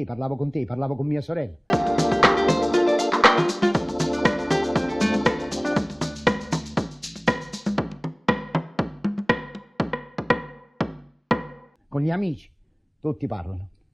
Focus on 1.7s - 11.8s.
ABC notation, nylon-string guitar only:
X:1
M:4/4
L:1/16
Q:"Swing 16ths" 1/4=119
K:Dm
V:1 name="Nylon-string guitar"
z3 G G G c z F d f z g F z F | z3 D D D G z C A A, z A z2 D | z16 | z16 |
z16 |]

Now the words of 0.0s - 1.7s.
parlavo con te, parlavo con mia sorella,